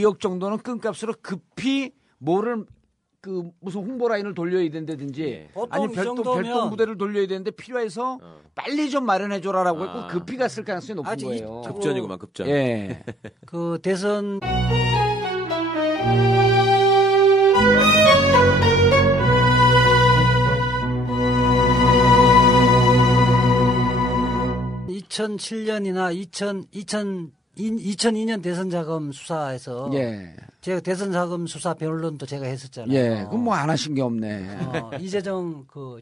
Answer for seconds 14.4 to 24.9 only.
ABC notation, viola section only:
X:1
M:3/4
L:1/8
Q:1/4=100
K:Elyd
V:1 name="Viola section"
F A G F E D | =G6 | B d c B A c | B4- B z |
B,6- | B,6 |]